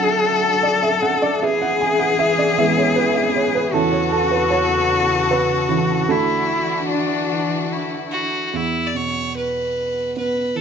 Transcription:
Already playing: upright piano D3 F#3 A3 F#4 E5 F#5 G#5, string section F#3 D4 A4, cello A4
0.63 upright piano D5
0.82 upright piano E5
1.02 upright piano F#5
1.22 upright piano D5
1.42 string section E3 B3 G#4, upright piano G#4 E5, cello G#4
1.62 upright piano F#5
1.81 upright piano G#5
1.99 upright piano F#5
2.19 upright piano E5
2.39 upright piano D5
2.58 upright piano E3 G#3 B3 E5
2.78 upright piano C#5
2.96 upright piano B4
3.15 upright piano E5
3.36 upright piano C#5
3.55 upright piano B4
3.73 string section E2 C#3 A4, upright piano E3 C#4 E4 A4, cello F#4
3.92 upright piano C#5
4.12 upright piano A4
4.31 upright piano B4
4.50 upright piano C#5
5.31 upright piano B4
5.68 upright piano E3 C#4 E4
6.08 upright piano D3 A3 F#4 A4, string section E3 D4 F#4, cello E4
6.87 cello D4
7.72 cello E4
8.12 fiddle F#4
8.47 fiddle F#4
8.53 upright piano E2, fiddle E4
8.87 fiddle D5
8.94 upright piano B2, fiddle C#5
9.37 fiddle B4
10.16 upright piano B3, fiddle B4
10.55 upright piano E3, fiddle A4

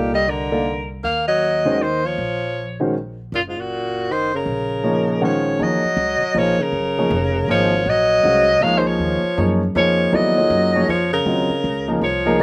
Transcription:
Already playing: upright bass C2, tenor saxophone A#2, grand piano A#3 D#4 A4 D5 F5, soprano saxophone G4
0.13 tenor saxophone G3, soprano saxophone D#5
0.28 tenor saxophone D3, soprano saxophone A#4
0.52 grand piano A#3 D#4 A4 D5 F5
1.03 upright bass D#2, tenor saxophone A#3, soprano saxophone F5
1.28 tenor saxophone F#3, soprano saxophone D#5
1.65 grand piano D#3 G#3 C#4 F#4 C5
1.80 tenor saxophone D#3, soprano saxophone C5
2.04 tenor saxophone F3, soprano saxophone C#5
2.18 upright bass A#1
2.80 grand piano D#3 G#3 C#4 F#4 C5
3.32 upright bass F#1, tenor saxophone A#2, soprano saxophone F4
3.48 tenor saxophone G#2, soprano saxophone F4
3.58 tenor saxophone A#2, soprano saxophone F#4
4.10 tenor saxophone D#3, soprano saxophone C5
4.34 tenor saxophone C#3, soprano saxophone A#4
4.46 upright bass A#1
4.84 grand piano F3 A#3 D#4 G#4 C#5
5.21 grand piano D#3 G#3 C#4 C#5 F#5, tenor saxophone F3, soprano saxophone C#5
5.59 upright bass D#2, grand piano F3 A#3 D#4 G#4 C#5, tenor saxophone F#3, soprano saxophone D#5
5.84 muted upright bass stroke
5.97 upright bass C#2
6.21 muted upright bass stroke
6.35 upright bass A#1, grand piano F3 A#3 D#4 G#4 C#5, tenor saxophone F3, soprano saxophone C#5
6.59 tenor saxophone C#3, soprano saxophone A#4, muted upright bass stroke
6.72 upright bass F#1
6.98 grand piano F3 A#3 D#4 G#4 C#5
7.10 upright bass F1
7.48 upright bass G#1, grand piano F3 A#3 D#4 G#4 C5, tenor saxophone F3, soprano saxophone C#5
7.86 upright bass A#1, tenor saxophone F#3, soprano saxophone D#5
8.23 upright bass C2, grand piano G#3 C#4 F#4 C5 F5
8.61 upright bass C#2, grand piano F3 A#3 D#4 G#4 C#5, tenor saxophone G#3, soprano saxophone F5
8.78 tenor saxophone D#3, soprano saxophone C5
8.87 tenor saxophone F3, soprano saxophone C#5
8.99 upright bass D#2
9.23 muted upright bass stroke
9.37 upright bass F#2, grand piano F3 A#3 D#4 G#4 C#5
9.75 upright bass F2, grand piano F3 A#3 D#4 G#4 C#5, tenor saxophone F3, soprano saxophone C#5
10.13 upright bass D#2, grand piano F#3 B3 E4 A4 D5, tenor saxophone F#3, soprano saxophone D#5
10.37 grand piano A#3 D#4 F4 G#4 C#5
10.50 upright bass F#2
10.75 grand piano F3 A#3 D#4 G#4 C#5
10.88 upright bass F2, tenor saxophone F3, soprano saxophone C#5
11.12 tenor saxophone C#3, soprano saxophone A#4
11.26 upright bass D#2, grand piano F#3 C4 F4 A#4 D#5
11.50 muted upright bass stroke
11.64 upright bass C#2
11.88 grand piano F3 A#3 D#4 G#4 A#4
12.01 upright bass C2, tenor saxophone F3, soprano saxophone C#5
12.26 grand piano F3 A#3 D#4 G#4 A#4
12.38 tenor saxophone F#3, grand piano A#3

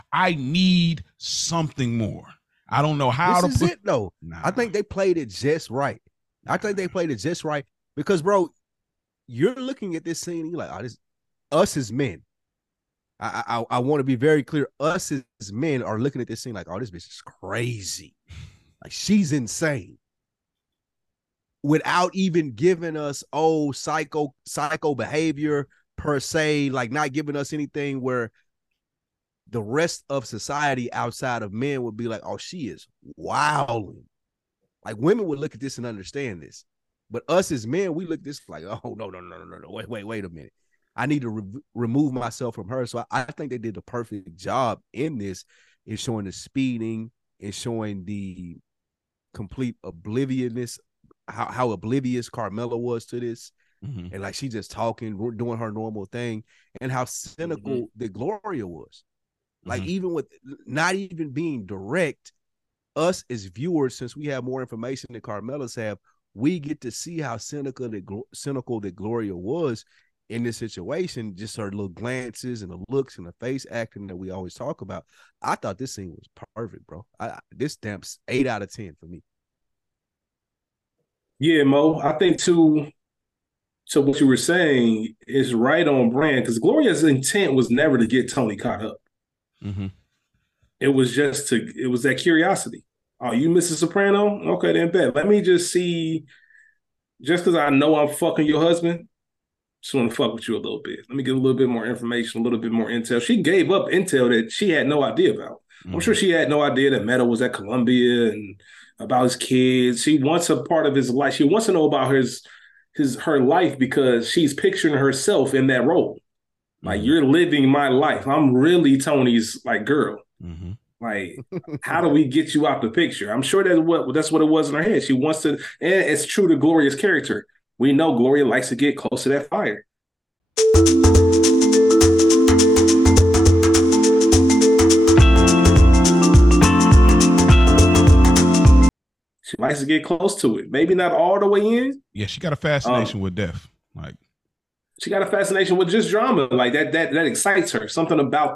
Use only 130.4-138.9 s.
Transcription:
130.57 marimba A4, shaker
130.74 marimba E4, djembe tone, shaker
130.87 marimba C4, shaker
131.04 marimba A3, djembe tone, shaker
131.15 marimba A4, djembe bass, shaker
131.32 marimba E4, shaker
131.44 marimba C4, shaker
131.61 marimba A3, shaker
131.73 marimba A4, shaker
131.90 marimba E4, shaker
132.01 marimba A4, djembe slap, djembe tone, shaker
132.19 marimba E4, shaker
132.30 marimba C4, shaker
132.48 marimba A3, djembe slap, shaker
132.59 marimba A4, shaker
132.76 marimba E4, djembe slap, shaker
132.88 marimba C4, shaker
133.05 marimba A3, djembe tone, shaker
133.17 marimba A4, djembe bass, shaker
133.34 marimba E4, djembe slap, djembe tone, shaker
133.46 marimba A4, djembe bass, shaker
133.63 marimba E4, djembe slap, shaker
133.75 marimba C4, djembe slap, shaker
133.92 marimba A3, shaker
134.04 marimba A4, shaker
134.21 marimba E4, shaker
134.32 marimba C4, djembe tone, shaker
134.50 marimba A3, shaker
134.61 marimba A4, shaker
134.79 marimba E4, djembe slap, shaker
134.90 marimba A4, shaker
135.07 marimba E4, djembe slap, shaker
135.17 clean electric guitar F3 A3 C4, marimba C4, kick, shaker
135.22 clean electric guitar E5
135.36 marimba A3, djembe tone, shaker
135.47 marimba F4, shaker
135.65 marimba D4, djembe tone, shaker
135.76 marimba C4, kick, djembe bass, shaker
135.93 marimba A3, shaker
136.05 marimba F4, shaker
136.22 marimba D4, shaker
136.33 marimba F4, kick, shaker
136.51 marimba D4, shaker
136.61 clean electric guitar F3 A3 C4 A4, marimba C4, djembe slap, djembe tone, shaker
136.80 marimba A3, shaker
136.91 marimba F4, kick, shaker
137.09 marimba D4, djembe slap, shaker
137.20 marimba C4, shaker
137.38 marimba A3, djembe slap, shaker
137.48 clean electric guitar F3 A3 C4 E5, marimba F4, kick, shaker
137.67 marimba D4, djembe tone, shaker
137.78 marimba F4, djembe bass, shaker
137.95 marimba D4, djembe slap, djembe tone, shaker
138.07 marimba C4, kick, djembe bass, shaker
138.24 marimba A3, djembe slap, shaker
138.36 marimba F4, djembe slap, shaker
138.54 marimba D4, shaker
138.65 marimba C4, kick, shaker
138.82 marimba A3, shaker

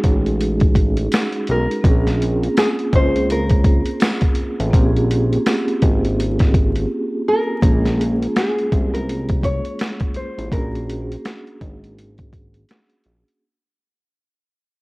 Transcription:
Already playing: vibraphone G#3 C#4 D#4 F#4 G#4
0.03 analog synth bass A1, kick, closed hi-hat
0.26 closed hi-hat
0.41 closed hi-hat
0.60 kick, closed hi-hat
0.75 kick, closed hi-hat
0.97 closed hi-hat
1.12 snare, closed hi-hat, tambourine
1.32 closed hi-hat
1.47 analog synth bass B1, closed hi-hat
1.51 nylon-string guitar A#4
1.71 closed hi-hat
1.81 analog synth bass A#1, vibraphone A#3 C4 C#4, kick, closed hi-hat
1.87 vibraphone F4 G#4
2.07 snare, closed hi-hat
2.22 closed hi-hat
2.44 closed hi-hat
2.57 nylon-string guitar G#4, snare, closed hi-hat, tambourine
2.79 closed hi-hat
2.93 analog synth bass C#2, nylon-string guitar C5, kick, closed hi-hat
3.16 closed hi-hat
3.30 nylon-string guitar A#4, closed hi-hat
3.50 kick, closed hi-hat
3.64 kick, closed hi-hat
3.86 closed hi-hat
4.00 snare, closed hi-hat, tambourine
4.21 kick, closed hi-hat
4.35 closed hi-hat
4.60 analog synth bass A1, closed hi-hat
4.71 analog synth bass A#1, vibraphone A#3 C4, kick, closed hi-hat
4.75 vibraphone C#4 F4
4.79 vibraphone G4
4.85 vibraphone G#4
4.96 closed hi-hat
5.11 closed hi-hat
5.33 closed hi-hat
5.46 snare, closed hi-hat, tambourine
5.68 closed hi-hat
5.82 analog synth bass G#1, kick, closed hi-hat
6.05 closed hi-hat
6.20 closed hi-hat
6.39 kick, snare, closed hi-hat
6.54 kick, closed hi-hat
6.75 closed hi-hat
7.28 nylon-string guitar A#4
7.60 analog synth bass A#1, vibraphone G#3 A#3, kick, closed hi-hat
7.65 vibraphone C#4 F4 G#4
7.86 snare, closed hi-hat
8.01 closed hi-hat
8.05 nylon-string guitar G#4
8.22 closed hi-hat
8.36 nylon-string guitar G#4, snare, closed hi-hat
8.58 closed hi-hat
8.72 analog synth bass C2, kick, closed hi-hat
8.94 nylon-string guitar A#4, closed hi-hat
9.09 closed hi-hat
9.29 kick, closed hi-hat
9.43 nylon-string guitar C#5, kick, closed hi-hat
9.65 closed hi-hat
9.79 snare, closed hi-hat
10.00 kick, closed hi-hat
10.14 nylon-string guitar C5, closed hi-hat
10.38 analog synth bass A1, closed hi-hat
10.50 analog synth bass A#1, vibraphone A#3 C#4, nylon-string guitar A#4, kick, closed hi-hat
10.54 vibraphone D4 F#4 G#4
10.75 closed hi-hat
10.90 closed hi-hat
11.12 closed hi-hat
11.25 snare, closed hi-hat
11.47 closed hi-hat
11.61 analog synth bass G#1, kick, closed hi-hat
11.84 closed hi-hat
11.98 closed hi-hat
12.18 kick, closed hi-hat
12.33 kick, closed hi-hat
12.54 closed hi-hat
12.69 snare, closed hi-hat
12.90 closed hi-hat
13.04 analog synth bass A#1, closed hi-hat
13.28 closed hi-hat

